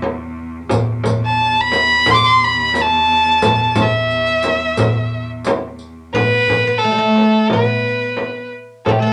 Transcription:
Already playing: cello E2
0.02 darbuka tek, frame drum
0.69 cello E2, riq, frame drum, darbuka dum
1.04 riq, frame drum, darbuka dum
1.25 violin A5
1.56 riq, darbuka ka
1.61 violin B5
1.72 riq, darbuka tek, frame drum
2.06 riq, frame drum, darbuka dum
2.11 violin C6 D6
2.25 violin C6
2.41 violin B5, riq, darbuka ka
2.58 darbuka ka
2.74 riq, darbuka tek, frame drum
2.81 violin A5
3.42 riq, frame drum, darbuka dum
3.76 riq, frame drum, darbuka dum
3.82 violin E5
4.11 riq, darbuka ka
4.27 riq, darbuka ka
4.43 riq, frame drum
4.77 riq, darbuka dum, frame drum
5.30 darbuka ka
5.45 riq, darbuka tek, frame drum
5.79 riq, darbuka ka
6.14 oud B3, violin B4, darbuka dum, frame drum
6.48 darbuka dum, frame drum
6.67 oud B3
6.78 violin A4
6.82 oud A3, darbuka ka
6.92 oud G3
6.98 oud A3
7.15 darbuka tek, frame drum
7.48 violin B4, frame drum, darbuka dum
7.53 oud B3
8.17 darbuka tek, frame drum
8.53 darbuka ka
8.85 oud A3, violin A4, frame drum, darbuka dum
8.92 violin G4
8.99 oud A3, violin A4
9.07 oud B3

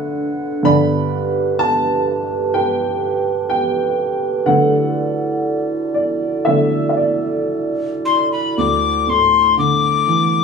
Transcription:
Already playing: upright piano D3 F#3 A3 F#4 B4 D5 E5, glass harmonica D4 A4 F#5
0.63 upright piano G2 D3 B3 D5 B5, glass harmonica G4 B4
1.59 upright piano A5
2.54 upright piano B4 G5
3.50 upright piano G5
4.46 upright piano D3 F#3 A3 A4 F#5, glass harmonica E4 F#4 D5
5.94 upright piano D5
6.45 upright piano D3 F#3 A3 A4 E5
6.89 upright piano E5
6.97 upright piano D5
8.05 tin whistle C6
8.32 tin whistle B5
8.58 upright piano D2, tin whistle D6
9.07 upright piano A2, tin whistle C6
9.57 upright piano D3, tin whistle D6
10.07 upright piano E3

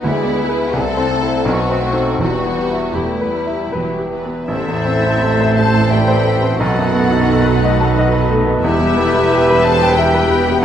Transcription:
0.03 grand piano D2, double bass section D2, cello section D2, french horn section G#3 B4, viola section G#3 G#4, violin section E4 D5
0.25 grand piano B3
0.41 viola section B3 E4, violin section B4
0.49 grand piano G#4 B4
0.73 grand piano C2, double bass section C2, cello section C3, french horn section A3 C5, violin section A4
0.77 viola section C4 E4, violin section A4
0.97 grand piano C4
1.12 viola section A3 C4, violin section C5
1.22 grand piano E4 A4
1.45 double bass section B1, grand piano B1, cello section B2, french horn section A3 C5, viola section B3 D#4, violin section F#4 B4
1.70 grand piano C4
1.82 viola section A3 C4, violin section C5
1.93 grand piano D#4 A4
2.18 double bass section E1, cello section E2, grand piano E2, viola section E3 E4, violin section F#4 G4, french horn section B4
2.22 french horn section G3
2.44 grand piano B3
2.55 viola section G3 G4, violin section B4
2.71 grand piano E4
2.93 double bass section E1, cello section E2, french horn section G3 B4, viola section A3, violin section E4 G4, grand piano G4
3.21 grand piano B4
3.31 viola section G3, violin section B4
3.47 grand piano E5
3.70 double bass section E1, cello section E2, viola section F#3, violin section G4, grand piano B4
3.98 grand piano G4
4.10 viola section E3, violin section B4
4.25 grand piano B3
4.48 grand piano A1, double bass section A1, tuba A1, cello section A2, viola section C3 E4, french horn section E3 A4, violin section E4 E5, flute A4, clarinet C5, trumpet section C5
4.68 grand piano E2, viola section E3
4.85 viola section A3, grand piano C4
5.03 viola section C4, grand piano E4
5.21 viola section A3, grand piano A4
5.41 viola section E3, grand piano C5
5.56 viola section C3, violin section A4 A5, flute C5, grand piano E5
5.74 viola section E3, grand piano A5
5.90 viola section A3, violin section G4 G5, flute B4, clarinet D5, grand piano E5
6.07 viola section C4, grand piano C5
6.24 viola section A3, grand piano A4, clarinet E5
6.41 viola section E3, grand piano C4
6.57 tuba B1, double bass section B1, grand piano B1, cello section B2, viola section D#3 D#4, french horn section D#3 A4, violin section F#4 F#5, flute A4, trumpet section B4, clarinet D#5
6.76 grand piano F#2, viola section F#3
6.94 viola section A3, grand piano B3, clarinet F#4
7.10 viola section F#3, grand piano D#4
7.27 viola section D#3, grand piano A4
7.45 viola section F#3, grand piano B4
7.61 viola section A3, grand piano D#5
7.78 viola section F#3, grand piano A5
7.95 viola section D#3, grand piano D#5
8.12 viola section F#3, grand piano B4
8.28 viola section A3, grand piano A4
8.44 viola section F#3, grand piano B3
8.62 double bass section E1, tuba E1, grand piano E2, cello section E2, viola section E3 B3, french horn section E3 G4, violin section E4 E5, flute G4, clarinet G4, trumpet section B4
8.80 grand piano B2, viola section G3
8.96 viola section E3, grand piano B3, clarinet A4
9.13 viola section G3, grand piano E4
9.30 viola section E3, grand piano G4, clarinet B4
9.48 viola section G3, grand piano B4
9.63 viola section E3, violin section A4 A5, flute C5, clarinet E5, grand piano E5
9.80 viola section G3, grand piano G5
9.95 viola section E3, french horn section E3 G4, violin section G4 G5, flute B4, grand piano E5
10.00 trumpet section B4
10.12 viola section G3, grand piano B4
10.29 viola section E3, grand piano G4
10.47 viola section G3, grand piano B3
10.61 french horn section A3 F#4

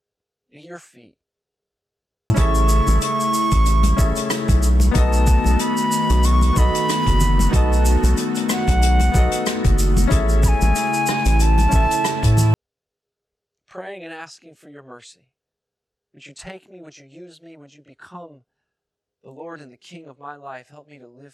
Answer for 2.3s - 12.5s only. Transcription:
Already playing: analog synth pad C#3 A3 E4, grand piano C#4 E4 A4 E5
2.34 analog synth bass A1, grand piano C#4 E4 G#4, kick, closed hi-hat, shaker
2.39 grand piano A4 E5, flute C#6
2.55 shaker
2.69 shaker
2.87 analog synth bass A1, high conga, shaker
3.02 flute C#6, closed hi-hat, shaker
3.20 shaker
3.34 shaker
3.51 analog synth bass A1, kick, closed hi-hat, shaker
3.66 closed hi-hat, shaker
3.83 closed hi-hat, high conga, shaker
3.96 analog synth bass A1, grand piano C#4 E4 G#4 A4 E5, kick, shaker
4.16 closed hi-hat, shaker
4.30 cross-stick, closed hi-hat, shaker
4.49 analog synth bass B1, kick, closed hi-hat, shaker
4.62 analog synth pad D#3 B3 F#4, shaker
4.80 high conga, shaker
4.91 analog synth bass B1, grand piano B3 D#4 F#4, kick, closed hi-hat, shaker
4.96 grand piano A4 D#5, flute A5
5.13 shaker
5.27 kick, shaker
5.44 analog synth bass B1, high conga, shaker
5.59 flute B5, closed hi-hat, shaker
5.77 shaker
5.92 shaker
6.10 analog synth bass B1, closed hi-hat, shaker
6.24 flute C#6, closed hi-hat, shaker
6.41 closed hi-hat, high conga, shaker
6.53 analog synth bass B1, grand piano B3 D#4 F#4, kick, shaker
6.58 grand piano A4 D#5, flute B5
6.75 closed hi-hat, shaker
6.89 cross-stick, closed hi-hat, shaker
7.06 analog synth bass F#1, kick, closed hi-hat, shaker
7.21 low conga, shaker
7.39 high conga, shaker
7.49 analog synth bass B1, grand piano B3 D#4 F#4, kick
7.53 grand piano A4 D#5, flute A5, closed hi-hat, shaker
7.73 shaker
7.86 shaker
8.03 analog synth bass B1, closed hi-hat, high conga, shaker
8.17 closed hi-hat, shaker
8.35 closed hi-hat, shaker
8.49 flute F#5, cross-stick, shaker
8.68 analog synth bass B1, kick, closed hi-hat, shaker
8.82 closed hi-hat, shaker
9.00 closed hi-hat, high conga, shaker
9.11 analog synth bass B1, grand piano B3 D#4 F#4, kick, shaker
9.17 grand piano A4 D#5
9.31 closed hi-hat, shaker
9.46 cross-stick, closed hi-hat, shaker
9.64 analog synth bass F#1, kick, closed hi-hat, shaker
9.79 shaker
9.97 high conga, shaker
10.07 analog synth bass A1, analog synth pad C#3 E4, grand piano C#4 E4 G#4, kick, shaker
10.12 grand piano A4 E5, closed hi-hat
10.29 shaker
10.43 flute B5, kick, shaker
10.48 flute G#5
10.61 analog synth bass A1, high conga, shaker
10.75 closed hi-hat, shaker
10.94 shaker
11.07 cross-stick, shaker
11.25 analog synth bass A1, closed hi-hat, shaker
11.40 flute A5, closed hi-hat, shaker
11.58 closed hi-hat, high conga, shaker
11.68 analog synth bass A1, grand piano C#4 E4, shaker
11.73 grand piano A4 E5, kick
11.91 closed hi-hat, shaker
12.05 cross-stick, closed hi-hat, shaker
12.23 analog synth bass A2, kick, closed hi-hat, shaker
12.37 low conga, shaker

